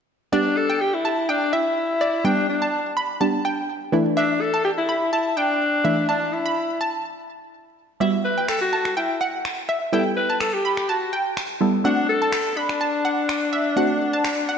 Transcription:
0.32 G3 B3 D4 G4 D5
0.57 A4
0.70 G5
0.81 G4
0.94 E4
1.05 A5
1.29 D4 G5
1.53 E4 E5
2.01 D5
2.24 G3 B3 D4 G4 G5
2.49 D4
2.62 A5
2.97 B5
3.21 G3 B3 D4 G4 A5
3.45 G5
3.92 E3 A3 D4 E4
4.17 D4 E5
4.41 A4
4.54 A5
4.65 G4
4.78 E4
4.89 B5
5.13 E4 A5
5.37 D4 G5
5.84 E3 A3 D4 E4 E5
6.09 D4 A5
6.33 E4
6.46 B5
6.81 A5
8.00 G3 B3 E4 F#4 E5
8.25 B4
8.38 G5
8.48 A4, finger snap
8.62 F#4
8.73 A5
8.85 finger snap
8.97 E4 G5
9.21 F#5
9.45 finger snap
9.69 E5
9.93 G3 B3 E4 A4 G5
10.17 B4
10.30 A5
10.40 A4, finger snap
10.54 G4
10.65 B5
10.77 finger snap
10.89 F#4 A5
11.13 G5
11.37 finger snap
11.61 G3 B3 E4 A4
11.84 A3 C4 D4 F#4 F#5
12.09 A4
12.22 A5
12.33 finger snap
12.57 D4 B5
12.69 finger snap
12.81 A5
13.05 F#5
13.29 finger snap
13.53 E5
13.76 A3 C4 D4 F#4 F#5
14.13 A5
14.25 finger snap
14.49 F#5

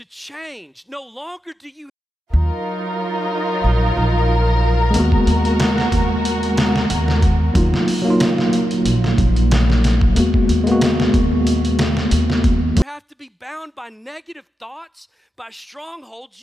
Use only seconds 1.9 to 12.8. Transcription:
2.33 D#2 F#3 D#4 F4 A#4
3.64 A#1
3.97 A#1
4.91 G#3 A#3, closed hi-hat
4.95 D#2 B3 F#4
4.99 F#4
5.12 kick
5.27 D#2, closed hi-hat
5.45 closed hi-hat
5.60 snare, closed hi-hat
5.78 snare
5.92 D#2, kick, closed hi-hat
6.25 closed hi-hat
6.43 closed hi-hat
6.57 snare, closed hi-hat
6.76 snare
6.90 D#2, closed hi-hat
7.08 snare
7.22 kick, closed hi-hat
7.54 D#2 F#3 A#3 D#4 F4, kick, closed hi-hat
7.74 snare
7.88 open hi-hat
8.02 F#3 A#3
8.07 D#4 F4
8.20 snare, closed hi-hat
8.38 snare
8.53 closed hi-hat
8.71 closed hi-hat
8.85 A#1, closed hi-hat
9.04 snare
9.18 A#1, kick, closed hi-hat
9.36 closed hi-hat
9.51 snare, closed hi-hat
9.70 snare
9.84 snare, closed hi-hat
10.01 kick
10.15 D#2 G#3 A#3 B3, closed hi-hat
10.20 F#4
10.34 kick
10.49 D#2, closed hi-hat
10.64 G#3 A#3, closed hi-hat
10.69 B3 F#4
10.81 snare, closed hi-hat
11.00 snare
11.14 D#2, kick, closed hi-hat
11.47 closed hi-hat
11.65 closed hi-hat
11.79 snare, closed hi-hat
11.97 snare
12.11 D#2, closed hi-hat
12.30 snare
12.44 kick, closed hi-hat
12.76 D#2 F#3 A#3 D#4, kick, closed hi-hat

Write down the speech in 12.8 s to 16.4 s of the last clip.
have to be bound by negative thoughts, by strongholds.